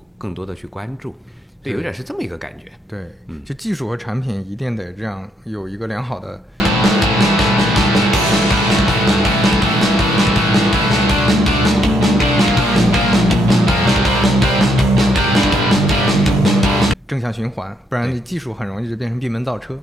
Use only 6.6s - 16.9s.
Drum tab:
CC |----------------|x---------------|----------------|----------------|
RD |x---x-----------|----------------|----------------|----------------|
HH |----------------|----o---o---o---|o---o---o---o---|o---o---o---o---|
SD |--o---o-o-o-o-o-|--o---o---o---o-|--o---o---o---o-|--o---o---o---o-|
BD |o---o---o---o---|o---o--oo---o--o|o---o--oo---o---|o---o---o---o--o|

CC |----------------|----------------|----------------|
RD |----------------|----------------|----------------|
HH |o---o---o---o---|o---o---o---o---|o---o---o---o---|
SD |--o---o---o---o-|--o---o---o---o-|--o---o---o---o-|
BD |o---o---o---o--o|o---o---o---o--o|o---o---o---o---|